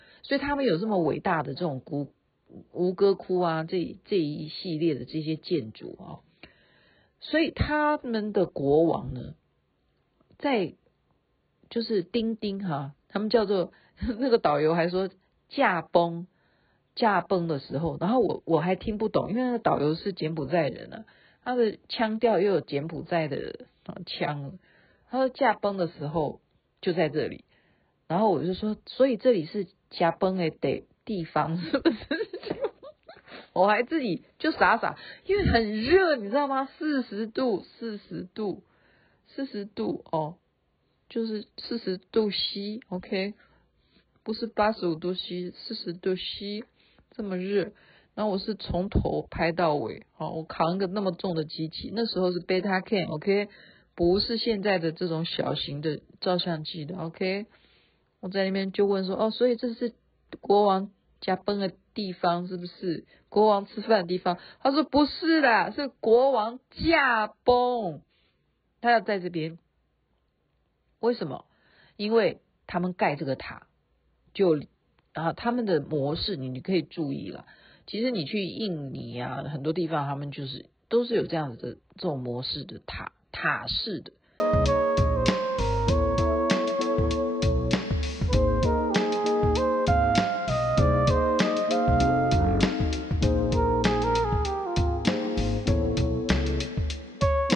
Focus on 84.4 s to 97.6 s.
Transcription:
Already playing: A#3 D#4 G#4 D#5
84.42 C#5
84.53 C2, kick
84.66 C#5, closed hi-hat
84.97 A#1, kick, closed hi-hat
85.16 C5
85.26 snare, closed hi-hat
85.58 G#1 A#4, open hi-hat
85.87 A1 B3 E4 A4 C#5, kick, closed hi-hat
86.17 B3 E4 A4 E5, kick, closed hi-hat
86.50 snare, closed hi-hat
86.67 closed hi-hat
86.78 B3 E4 A4 C#5, closed hi-hat
86.98 A1, kick
87.11 closed hi-hat
87.42 B1, kick, closed hi-hat
87.71 snare, closed hi-hat
87.91 kick
88.03 open hi-hat
88.21 G1, kick
88.29 A#3 B4
88.33 G#1 D#4 G#4 C5, kick, closed hi-hat
88.62 A#3 D#4 G#4 A#4 D#5, kick, closed hi-hat
88.90 G4
88.94 G#4, snare, closed hi-hat
89.12 closed hi-hat
89.24 A#3 D#4 G#4 D#5, closed hi-hat
89.43 A#1, kick
89.55 C5, closed hi-hat
89.87 G#1 F5, kick, closed hi-hat
90.15 snare, closed hi-hat
90.48 B1 D#5, open hi-hat
90.76 C2 A#3 D#4 G#4 C5 D5, kick, closed hi-hat
91.07 A#3 D#4 G#4 C5 D5, kick, closed hi-hat
91.16 D#5
91.39 D#5, snare, closed hi-hat
91.57 closed hi-hat
91.68 A#3 D#4 G#4 C5 F5, closed hi-hat
91.88 C2, kick
91.99 F1 C4 D#4 F#4 G#4, closed hi-hat
92.08 A4
92.31 F#1, kick, closed hi-hat
92.61 snare, closed hi-hat
92.80 kick
92.93 closed hi-hat
93.11 A1, kick
93.21 A#1 A#3 D#4 G#4 C5, kick, closed hi-hat
93.52 A#4, kick, closed hi-hat
93.84 G#4, snare, closed hi-hat
94.02 A#4, closed hi-hat
94.15 closed hi-hat
94.25 G#4
94.33 kick
94.45 G4, closed hi-hat
94.66 F4
94.76 G#1, kick, closed hi-hat
95.05 A#3 D#4 G#4 C5, snare, closed hi-hat
95.37 G#1, open hi-hat
95.66 A1 B3 E4 A4 C#5, kick, closed hi-hat
95.97 B1, kick, closed hi-hat
96.29 C#2, snare, closed hi-hat
96.46 closed hi-hat
96.60 closed hi-hat
96.77 kick
96.90 closed hi-hat
97.21 C#5, kick, closed hi-hat
97.49 B3 E4 A4 B4 C#5, closed hi-hat

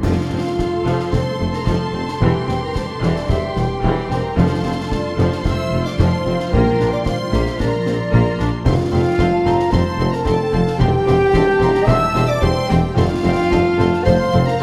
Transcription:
Already playing: C4 C5
0.02 F1 F2 F3 F4 A4 F5 C6, concert bass drum, snare, crash
0.21 A3
0.30 F1 F2 C4
0.39 C4
0.58 C5, concert bass drum, snare
0.76 A4
0.85 F1 F2 F3, snare
0.94 C5
1.00 snare
1.11 F1 F2 C3 C4 C5 A5 C6, concert bass drum, snare
1.30 A3
1.39 F1 F2 A3
1.48 C4
1.53 A#4 A#5, snare
1.66 F1 F2 F3 A4 C5 A5, concert bass drum, snare
1.85 A4
1.93 F1 F2 C4
2.03 C5
2.08 snare
2.20 E1 E2 E3 G4 G5, concert bass drum
2.40 G3
2.48 E1 E2 C4, snare
2.57 C4
2.62 A#4 A#5
2.75 A4 C5 A5, concert bass drum, snare
2.93 G4
3.01 E1 E2 E3 D5, snare
3.11 C5
3.16 snare
3.28 E1 E2 C4 G4 E5 G5, concert bass drum, snare
3.46 G3
3.56 E1 E2 G3 G5, snare
3.65 C4
3.82 E1 E2 E3 G4 C5 G5, concert bass drum
4.00 G4
4.10 E1 E2 C4 A#4 A#5, snare
4.18 C5
4.36 F1 F2 F3 F4 A4 F5 A5 C6, concert bass drum, snare
4.54 F3
4.63 F1 F2 C4
4.73 C4
4.91 C5 D5, concert bass drum, snare
5.10 F4
5.17 F1 F2 F3 C5, snare
5.26 C5
5.32 snare
5.44 F1 F2 C3 C4 E5 E6, concert bass drum, snare
5.62 F3
5.72 F1 F2 A3
5.80 C4
5.84 D5 D6, snare
5.97 F1 F2 F3 C5 A5 C6, concert bass drum, snare
6.17 F4
6.26 F1 F2 C4 F5
6.34 C5
6.40 snare
6.51 A#1 A#2 A#3 A#4 G5 A#5, concert bass drum
6.70 F3
6.79 A#1 A#2 D4, snare
6.87 D4 D5
6.92 D6
7.05 C5 F5 C6, concert bass drum, snare
7.24 F4
7.32 A#1 A#2 A#3 E5, snare
7.41 C5
7.47 snare
7.58 A#1 A#2 A#3 D4 A#4 D5 A#5, concert bass drum, snare
7.77 F3
7.86 A#1 A#2 C4, snare
7.95 D4
8.12 A#1 A#2 A#3 A#4 C5 A#5, concert bass drum
8.30 F4
8.39 A#1 A#2 D4, snare
8.47 C5
8.65 F1 F2 C4 F4 A4 F5 C6, concert bass drum, snare, crash
8.84 A3
8.91 F1 F2 C4 A4 G5 C6
9.01 C4
9.18 F1 F2 C4 A4 C5 A5 C6, concert bass drum, snare
9.37 A4
9.45 F1 F2 C4 A4 A#5 C6, snare
9.55 C5
9.59 snare
9.71 F1 F2 C3 C4 A4 C5 A5 C6, concert bass drum, snare
9.91 A3
9.99 F1 F2 C4 A4 C6
10.09 C4 A#4 A#5
10.13 snare
10.23 F1 F2 C4 A4 C5 G5 A5 C6, concert bass drum, snare
10.44 A4
10.52 F1 F2 C4 A4 F5 C6
10.62 C5
10.67 snare
10.78 E1 E2 C4 G4 G5 C6, concert bass drum
10.98 G3
11.06 E1 E2 C4 G4 C6, snare
11.16 C4
11.33 E1 E2 C4 G4 C5 A5 C6, concert bass drum, snare
11.51 G4
11.60 E1 E2 C4 G4 A#5 C6, snare
11.75 snare
11.85 E1 E2 C4 G4 E5 A5 E6, concert bass drum, snare
11.89 C6
12.06 G3
12.15 E1 E2 C4 G4 C6, snare
12.25 C4 D5 D6
12.41 E1 E2 C4 G4 C5 G5 C6, concert bass drum
12.60 G4
12.68 E1 E2 C4 G4 G5 C6, snare
12.78 C5
12.95 F1 F2 C4 F4 A4 F5 C6, concert bass drum, snare
13.14 A3
13.23 F1 F2 C4 A4 G5 C6
13.32 C4
13.50 F1 F2 C4 A4 C5 A5 C6, concert bass drum, snare
13.68 A4
13.78 F1 F2 C4 A4 A5 C6, snare
13.87 C5
13.93 snare
14.05 F1 F2 C3 C4 A4 C5 F5 C6, concert bass drum, snare
14.23 A3
14.32 F1 F2 C4 A4 C6
14.41 C4
14.45 A#4 A#5, snare
14.59 A5 C6

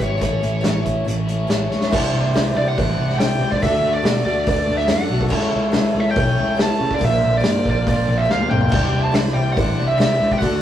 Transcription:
Already playing: C3 E3 G3 C4 E4 B4
0.00 G#1 G3 C4 C#5, kick, closed hi-hat
0.17 A2 E3 A3 C#4 E4 C#5
0.21 A1 E3 A3 C#4 E4, kick, closed hi-hat
0.39 A1 A3 C#4 E4 C#5, closed hi-hat
0.61 A2 E3 A3 C#4 E4 C#5, snare, closed hi-hat
0.65 A1
0.82 A3 C#4 E4 C#5, kick, closed hi-hat
1.04 A1 A3 C#4 E4 C#5, closed hi-hat
1.26 A2 E3 A3 C#4 E4, closed hi-hat
1.47 A1 A2 E3 A3 C#4 E4 C#5, snare, closed hi-hat
1.51 A3 C#4 E4
1.69 C#2 A3 C#4 E4 C#5, snare
1.81 snare
1.90 C2 C3 E3 G3 D4 E4 C5 D5, kick, crash
1.94 C5 D5
2.14 C2 E3
2.33 C2 C3 E3 G3 D4 E4 C5 D5, snare, open hi-hat
2.54 C2 G3 D4 E4 C5 D5
2.68 F#5
2.76 A1 G3 D4 E4 C5 E5, kick, open hi-hat
2.98 C2 G3
3.10 snare
3.19 C2 C3 E3 G3 D4 E4 C5 G5, snare, open hi-hat
3.23 E5
3.40 C#2 G3 D4 E4 C5
3.51 D5, kick
3.60 D2 D3 A3 D4 F#4 A4 D5 E5, kick, open hi-hat
3.65 D5
3.81 D2 A3
3.94 D5
4.02 B2 D3 A3 D4 F#4 A4, snare, open hi-hat
4.06 A4 D5
4.24 D2 A3 D4 F#4 A4 D5
4.44 D2 A3 D4 F#4 A4, kick, open hi-hat
4.49 A4 B4 D5
4.67 D2 A3
4.77 E5, snare
4.87 F#2 D3 A3 D4 F#4 A4 F#5, snare, open hi-hat
4.93 D5
5.08 B1 A3 D4 F#4 A4
5.21 kick
5.28 C#2 C#3 E3 A3 C#4 E4 A4 C#5, kick, crash
5.34 C#5
5.52 C#2 E3
5.72 C#2 C#3 E3 A3 C#4 E4 A4 C#5, snare, open hi-hat
5.92 C#2 A3 C#4 E4 A4
5.96 A3 A4 C#5
6.00 E5
6.11 A3 C#4 E4 A4 G5
6.15 B1 C#4 C#5, kick, open hi-hat
6.38 C#2 A3
6.55 C#3 E3 A3 C#4 E4 A4 C#5
6.59 C#2 E3 A5, snare, open hi-hat
6.77 C#3 A3 C#4 E4 A4
6.91 D5, kick
6.97 A#2 D3 A#3 C4 D4 F4 A#4 C5, open hi-hat
7.01 A#1 D4 A#4 C5 E5, kick
7.24 A#1 D3
7.37 A#2 D3 A#3 C4 D4 F4 D5
7.42 G2 D3 A#4 C5, snare, open hi-hat
7.59 A#3 C4 D4 F4 A#4 C5
7.65 A#1 A#3 C5, kick
7.70 D5
7.82 A#3 C4 D4 F4 A#4 C5
7.87 A#1 C4 D5, kick, open hi-hat
8.08 A#1 A#3
8.18 E5
8.24 A#2 D3 A#3 C4 D4 F4 A#4 C5
8.30 D2 D3 F5, snare
8.40 high tom
8.46 B1 A#3 C4 F4 C5
8.50 A#3 G5, mid tom
8.61 floor tom
8.69 C2 C3 E3 G3 D4 E4 C5 D5, kick, crash, splash
8.73 C3 D5
8.93 C2 E3
9.03 A5
9.12 C2 C3 E3 G3 D4 E4 C5 D5 B5, snare, open hi-hat
9.16 E3
9.32 C2 G3 D4 E4 C5 D5 G5
9.53 G3 D4 E4 C5 F#5
9.57 A1 C5 D5, kick, open hi-hat
9.78 C2 G3
9.88 E5
9.97 C2 C3 E3 G3 D4 E4 C5 D5 E5, snare, open hi-hat
10.17 C#2 G3 D4 E4 C5
10.31 G5, kick
10.39 D3 A3 D4 F#4 A4 D5 F#5, kick, open hi-hat
10.43 D2

